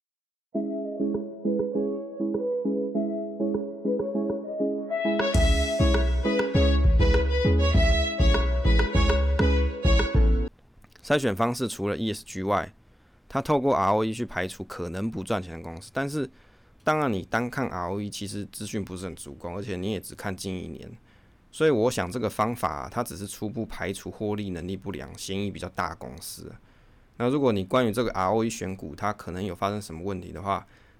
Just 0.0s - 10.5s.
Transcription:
0.54 0.96 G#3 medium
0.54 0.96 C#4 medium
0.54 0.96 E4 medium
0.54 0.96 G#4 loud
0.54 0.68 E5 medium
0.84 0.98 D#5 medium
0.99 1.20 G#3 medium
0.99 1.20 C#4 medium
0.99 1.20 E4 medium
0.99 1.20 G#4 medium
0.99 1.13 C#5 medium
1.14 cross-stick medium
1.44 1.65 G#3 medium
1.44 1.65 C#4 medium
1.44 1.65 E4 medium
1.44 1.65 G#4 medium
1.44 1.58 B4 medium
1.59 cross-stick medium
1.74 1.95 G#3 medium
1.74 1.95 C#4 medium
1.74 1.95 E4 medium
1.74 1.95 G#4 loud
1.74 2.17 C#5 loud
2.19 2.40 G#3 medium
2.19 2.40 C#4 medium
2.19 2.40 E4 medium
2.19 2.40 G#4 medium
2.34 2.77 B4 medium
2.34 cross-stick medium
2.64 2.85 G#3 medium
2.64 2.85 C#4 medium
2.64 2.85 E4 medium
2.64 2.85 G#4 medium
2.94 3.36 G#3 medium
2.94 3.36 C#4 medium
2.94 3.36 E4 medium
2.94 3.36 G#4 loud
2.94 3.08 E5 loud
3.39 3.60 G#3 medium
3.39 3.60 C#4 medium
3.39 3.60 E4 medium
3.39 3.60 G#4 medium
3.39 3.53 C#5 medium
3.54 cross-stick medium
3.84 4.05 G#3 medium
3.84 4.05 C#4 medium
3.84 4.05 E4 medium
3.84 4.05 G#4 medium
3.84 3.98 B4 medium
3.99 4.13 C#5 medium
3.99 cross-stick medium
4.14 4.35 G#3 medium
4.14 4.35 C#4 medium
4.14 4.35 E4 medium
4.14 4.35 G#4 loud
4.14 4.28 C#5 medium
4.30 cross-stick medium
4.45 4.58 D#5 medium
4.59 4.80 G#3 medium
4.59 4.80 C#4 medium
4.59 4.80 E4 medium
4.59 4.80 G#4 medium
4.90 5.03 E5 medium
5.04 5.25 G#3 medium
5.04 5.25 C#4 medium
5.04 5.25 E4 medium
5.04 5.25 G#4 medium
5.19 5.33 C#5 medium
5.19 cross-stick medium
5.34 5.61 C#2 loud
5.34 5.76 G#3 medium
5.34 5.76 C#4 medium
5.34 5.76 E4 medium
5.34 5.76 G#4 loud
5.34 5.61 E5 loud
5.34 kick loud
5.34 crash medium
5.79 6.20 B1 medium
5.79 6.00 G#3 medium
5.79 6.00 C#4 medium
5.79 6.00 E4 medium
5.79 6.00 G#4 medium
5.79 5.93 C#5 medium
5.94 cross-stick medium
6.24 6.45 G#3 medium
6.24 6.45 C#4 medium
6.24 6.45 E4 medium
6.24 6.45 G#4 medium
6.24 6.38 B4 medium
6.39 cross-stick medium
6.54 6.95 C#2 loud
6.54 6.75 G#3 medium
6.54 6.75 C#4 medium
6.54 6.75 E4 medium
6.54 6.75 G#4 loud
6.54 6.68 C#5 medium
6.84 kick medium
6.99 7.39 C#2 medium
6.99 7.20 G#3 medium
6.99 7.20 C#4 medium
6.99 7.20 E4 medium
6.99 7.20 G#4 medium
6.99 7.13 B4 medium
6.99 kick medium
7.14 cross-stick medium
7.30 7.43 B4 medium
7.44 7.71 D#2 medium
7.44 7.65 G#3 medium
7.44 7.65 C#4 medium
7.44 7.65 E4 medium
7.44 7.65 G#4 medium
7.60 7.73 C#5 medium
7.74 8.01 C#2 loud
7.74 8.16 G#3 medium
7.74 8.16 C#4 medium
7.74 8.16 E4 medium
7.74 8.16 G#4 loud
7.74 8.01 E5 loud
7.74 kick loud
8.19 8.59 B1 loud
8.19 8.40 G#3 medium
8.19 8.40 C#4 medium
8.19 8.40 E4 medium
8.19 8.40 G#4 medium
8.19 8.33 C#5 medium
8.19 kick medium
8.34 cross-stick medium
8.64 8.85 G#3 medium
8.64 8.85 C#4 medium
8.64 8.85 E4 medium
8.64 8.85 G#4 medium
8.64 8.78 B4 medium
8.64 kick loud
8.79 cross-stick medium
8.94 9.35 C#2 loud
8.94 9.15 G#3 medium
8.94 9.15 C#4 medium
8.94 9.15 E4 medium
8.94 9.15 G#4 loud
8.94 9.08 C#5 medium
8.94 kick medium
9.10 cross-stick loud
9.39 9.66 C#2 medium
9.39 9.60 G#3 medium
9.39 9.60 C#4 medium
9.39 9.60 E4 medium
9.39 9.60 G#4 medium
9.39 9.53 B4 medium
9.39 cross-stick medium
9.84 9.98 B1 medium
9.84 10.05 G#3 medium
9.84 10.05 C#4 medium
9.84 10.05 E4 medium
9.84 10.05 G#4 medium
9.84 9.98 C#5 medium
9.84 kick medium
9.99 cross-stick medium
10.14 10.41 A1 loud
10.14 10.48 B3 medium
10.14 10.48 C#4 medium
10.14 10.48 E4 medium
10.14 10.48 A4 loud
10.14 kick loud

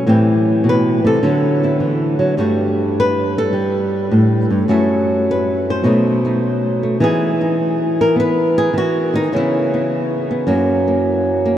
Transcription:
0.06 1.20 A2 medium
0.06 1.22 E3 soft
0.06 1.20 C4 soft
0.06 1.21 E4 soft
0.06 0.65 G4 medium
0.64 1.04 B2 medium
0.69 1.06 B4 medium
1.04 1.22 C3 medium
1.04 1.81 A4 medium
1.23 2.36 D3 medium
1.23 1.80 F#3 soft
1.23 1.62 B3 soft
1.23 1.63 E4 soft
1.63 2.36 B3 soft
1.63 2.36 E4 soft
1.80 2.19 E3 medium
2.19 2.37 F#3 medium
2.37 4.11 G2 medium
2.37 3.52 G3 soft
2.37 4.68 A3 soft
2.37 4.68 D4 soft
2.37 2.99 F#4 soft
3.00 3.37 B4 medium
3.38 4.12 A4 medium
3.53 4.67 G3 medium
4.11 4.50 A2 medium
4.50 4.68 G2 medium
4.68 5.84 F#2 medium
4.68 5.84 F#3 soft
4.68 5.84 A3 soft
4.68 5.83 E4 soft
4.68 5.28 A4 soft
5.31 5.69 B4 medium
5.70 6.44 C5 medium
5.84 7.00 B2 medium
5.84 6.98 F#3 soft
5.84 6.23 A3 soft
5.84 6.25 D#4 soft
6.25 6.82 A3 soft
6.25 6.99 D#4 soft
6.83 7.01 A3 soft
7.00 8.73 E3 medium
7.00 8.15 B3 soft
7.00 7.40 D#4 soft
7.00 8.00 G#4 medium
7.41 9.14 D#4 soft
8.01 8.18 A#4 medium
8.16 9.30 B3 medium
8.16 8.57 B4 medium
8.58 8.75 G#4 loud
8.74 9.14 E3 medium
8.78 9.16 F#4 loud
9.14 9.32 D#3 medium
9.14 9.33 D#4 medium
9.32 10.46 C#3 medium
9.32 10.47 E3 medium
9.32 9.73 B3 soft
9.32 11.08 E4 medium
9.74 10.29 B3 soft
10.31 10.46 B3 medium
10.47 11.57 F#2 medium
10.47 11.57 F#3 medium
10.47 10.86 A#3 medium
10.88 11.44 A#3 soft
11.45 11.57 A#3 medium

